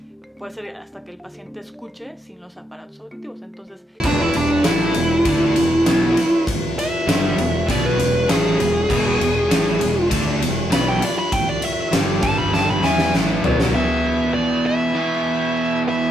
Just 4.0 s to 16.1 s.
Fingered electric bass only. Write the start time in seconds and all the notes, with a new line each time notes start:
4.04 E1
4.35 E1
4.65 A1
4.96 E1
5.25 D2
5.56 E1
5.87 B1
7.07 G1
7.38 E1
7.69 B1
7.99 E1
8.30 A1
8.60 E1
8.90 E1
9.20 E1
9.51 A1
9.81 E1
10.11 D2
10.41 E1
10.72 B1
11.93 G1
12.23 G1
12.83 E2
13.13 A1
13.44 B1